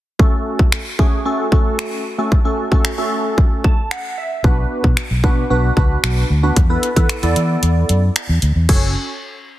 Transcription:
0.19 A3 C#4 F#4 A4, kick
0.59 kick
0.72 finger snap
0.99 A3 C#4 F#4 G#4, kick
1.25 A3 C#4 F#4 A4
1.52 A3 C#4 F#4 A4, kick
1.79 finger snap
2.18 A3 C#4 F#4 A4
2.32 kick
2.45 A3 C#4 F#4 A4
2.71 A3 C#4 F#4 A4, kick
2.85 finger snap
2.98 A3 C#4 F#4 A4
3.38 kick
3.64 A5, kick
3.91 F#5, finger snap
4.18 E5
4.44 B1 B3 D4 F#4 B4, kick
4.84 B2, kick
4.97 finger snap
5.11 B1
5.24 B2 B3 D4 F#4 B4, kick
5.50 B1 B3 D4 F#4 B4
5.77 C#2 B3 D4 F#4 B4, kick
6.03 B1, finger snap
6.30 D2
6.43 B3 D4 F#4 B4
6.56 E2, kick, closed hi-hat
6.70 B3 E4 A4 B4
6.83 closed hi-hat
6.96 E3 B3 E4 A4 B4, kick, closed hi-hat
7.09 finger snap, closed hi-hat
7.23 E2 B3 E4 A4 D5, closed hi-hat
7.36 E3, closed hi-hat
7.63 E2, closed hi-hat
7.89 F#2, closed hi-hat
8.16 finger snap, closed hi-hat
8.29 E2
8.42 D2, closed hi-hat
8.56 E2
8.69 F#1 C#4 F#4 A4 C#5, kick, crash

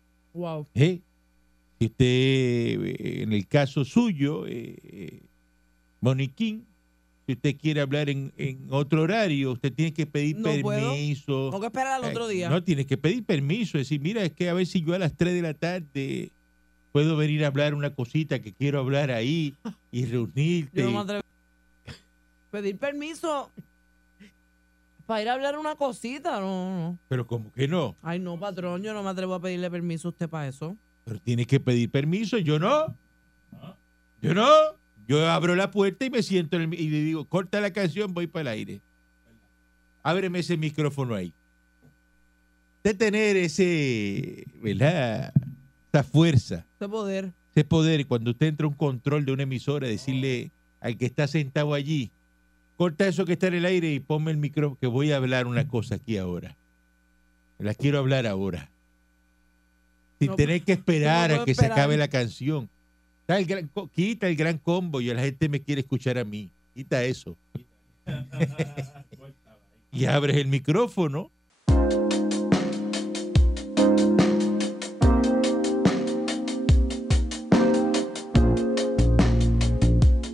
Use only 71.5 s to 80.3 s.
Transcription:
71.68 G#3 C#4 D#4 F4 C5, kick, closed hi-hat
71.91 closed hi-hat
72.11 closed hi-hat
72.31 closed hi-hat
72.52 snare, closed hi-hat
72.73 closed hi-hat
72.93 closed hi-hat
73.15 closed hi-hat
73.35 kick, closed hi-hat
73.57 closed hi-hat
73.77 G#3 C#4 D#4 F4 C5, closed hi-hat
73.98 closed hi-hat
74.19 snare, closed hi-hat
74.40 closed hi-hat
74.60 closed hi-hat
74.82 closed hi-hat
75.01 A#3 C4 D#4 G4 C5, kick, closed hi-hat
75.24 closed hi-hat
75.44 closed hi-hat
75.64 closed hi-hat
75.85 snare, closed hi-hat
76.07 closed hi-hat
76.28 closed hi-hat
76.48 closed hi-hat
76.69 kick, closed hi-hat
76.90 closed hi-hat
77.11 kick, closed hi-hat
77.31 closed hi-hat
77.51 A#3 C4 D#4 G4 C5, snare, closed hi-hat
77.74 closed hi-hat
77.94 closed hi-hat
78.15 closed hi-hat
78.34 A#1 A#3 C#4 F4 G#4 C5, kick, closed hi-hat
78.57 closed hi-hat
78.77 closed hi-hat
78.98 A#1, closed hi-hat
79.19 snare, closed hi-hat
79.41 closed hi-hat
79.61 closed hi-hat
79.82 A#1, closed hi-hat
80.02 kick, closed hi-hat
80.23 closed hi-hat

